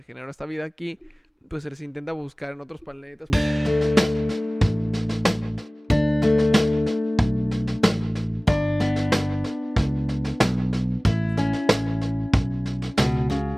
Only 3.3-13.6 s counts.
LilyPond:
<<
  \new Staff \with { instrumentName = "Steel-string acoustic guitar" } { \clef bass \time 4/4 \key d \major \tempo 4 = 93 << { d'8 a2.~ a8 | d'8 a2.~ a8 | d'8 b2.~ b8 | e'8 cis'2.~ cis'8 | } \\ { d4 fis4 a,4 fis4 | d4 fis4 a,4 fis4 | g,4 g4 r4 g4 | a,4 e4 a,4 b,8 cis8 | } >> }
  \new Staff \with { instrumentName = "Fingered electric bass" } { \clef bass \time 4/4 \key d \major d,2 a,,2 | d,2 b,,4 a,,4 | g,,2 cis,4 b,,4 | a,,4 a,,4 b,,4 cis,4 | }
  \new DrumStaff \with { instrumentName = "Drums" } \drummode { \time 4/4 <cymc bd sn>8 sn16 sn16 <hhp sn>8 sn8 <bd sn>8 sn16 sn16 <hhp sn>8 sn8 | <bd sn>8 sn16 sn16 <hhp sn>8 sn8 <bd sn>8 sn16 sn16 <hhp sn>8 sn8 | <bd sn>8 sn16 sn16 <hhp sn>8 sn8 <bd sn>8 sn16 sn16 <hhp sn>8 sn8 | <bd sn>8 sn16 sn16 <hhp sn>8 sn8 <bd sn>8 sn16 sn16 <hhp sn>8 sn8 | }
>>